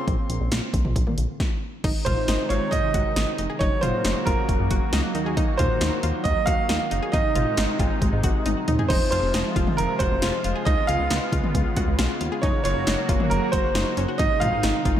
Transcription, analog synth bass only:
0.08 0.17 A#1 loud
0.30 0.39 A#1 medium
0.41 0.50 A#1 loud
0.52 0.61 A#1 loud
0.74 0.83 A#1 loud
0.85 0.94 A#1 medium
0.96 1.05 A#1 loud
1.07 1.16 A#2 medium
1.18 1.27 A#1 loud
1.84 1.93 G#1 loud
2.06 2.15 G#1 medium
2.28 2.37 G#1 loud
2.50 2.59 G#1 loud
2.72 2.81 G#1 loud
2.94 3.03 G#1 medium
3.17 3.26 G#1 loud
3.39 3.48 F1 medium
3.61 3.70 F#1 loud
3.83 3.92 F#1 loud
4.05 4.14 F#1 medium
4.27 4.36 F#1 loud
4.49 4.58 F#1 loud
4.60 4.69 F#2 loud
4.71 4.80 F#1 loud
4.93 5.02 C#2 medium
5.15 5.42 D#2 loud
5.59 5.68 D#2 medium
5.81 5.90 D#2 loud
6.03 6.12 D#2 loud
6.25 6.34 D#2 loud
6.47 6.56 D#2 loud
6.69 6.78 D#2 loud
6.91 7.01 F#1 medium
7.13 7.23 G#1 loud
7.36 7.45 G#1 loud
7.58 7.67 G#1 loud
7.79 7.89 G#1 loud
8.02 8.11 G#1 loud
8.13 8.22 G#2 loud
8.24 8.33 G#1 loud
8.46 8.55 G#1 loud
8.68 8.77 D#2 loud
8.90 8.99 F1 loud
9.12 9.21 F1 loud
9.23 9.32 F1 loud
9.34 9.43 F1 loud
9.56 9.65 F1 loud
9.78 9.87 F1 loud
10.00 10.09 F1 loud
10.11 10.21 F1 loud
10.23 10.32 F1 loud
10.45 10.54 F1 loud
10.67 10.76 C#2 loud
10.89 10.98 C#2 loud
11.00 11.09 C#2 loud
11.11 11.20 C#2 loud
11.32 11.42 C#2 loud
11.55 11.64 C#2 loud
11.77 11.86 C#2 loud
11.88 11.97 C#2 loud
11.99 12.08 B1 loud
12.21 12.30 D#2 loud
12.43 12.52 F#1 loud
12.65 12.74 F#1 loud
12.76 12.85 F#1 loud
12.87 12.96 F#1 loud
13.09 13.18 F#1 loud
13.31 13.40 F#1 loud
13.53 13.62 F#1 loud
13.64 13.73 F#1 medium
13.75 13.84 F#1 loud
13.97 14.06 F#1 loud
14.19 14.29 G#1 loud
14.41 14.51 G#1 loud
14.52 14.62 G#1 medium
14.63 14.73 G#1 loud
14.85 14.95 G#1 loud

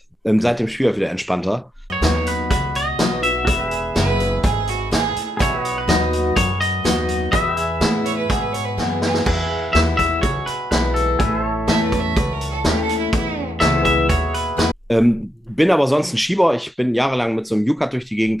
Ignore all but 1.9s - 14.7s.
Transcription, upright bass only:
1.90 2.01 F#2 medium
2.01 2.49 D#2 loud
2.50 2.97 C#2 medium
2.99 3.46 B1 medium
3.47 3.94 E1 medium
3.96 4.42 F#1 loud
4.44 4.91 G#1 medium
4.92 5.15 A1 medium
5.16 muted upright bass stroke soft
5.40 5.87 B1 medium
5.88 6.35 D#2 loud
6.37 6.84 F#2 medium
6.85 7.32 D#2 medium
7.33 7.80 E2 medium
7.81 8.28 A2 loud
8.30 8.77 G#2 medium
8.78 9.25 F#2 medium
9.26 9.73 E2 medium
9.75 10.22 D#2 loud
10.23 10.46 C#2 medium
10.47 muted upright bass stroke soft
10.71 11.18 B1 medium
11.20 11.67 A1 medium
11.67 12.15 E2 loud
12.16 12.63 C#2 medium
12.65 13.11 D#2 medium
13.13 13.60 E2 medium
13.61 14.08 C#2 loud
14.10 14.56 D#2 medium
14.58 14.72 E2 medium

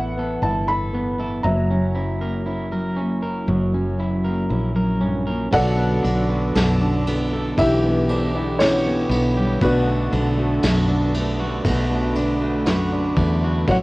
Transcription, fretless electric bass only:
0.00 0.39 A1 medium
0.42 1.40 G1 medium
1.44 3.45 F#1 medium
3.48 4.47 F#1 medium
4.50 5.50 A#1 medium
5.53 6.01 B1 medium
6.04 6.52 B1 medium
6.55 7.54 B1 medium
7.58 9.07 B1 medium
9.10 9.57 B1 medium
9.61 10.09 B1 medium
10.13 10.60 B1 medium
10.64 11.61 B1 medium
11.65 13.13 B1 medium
13.16 13.63 E2 loud
13.67 13.82 A1 loud

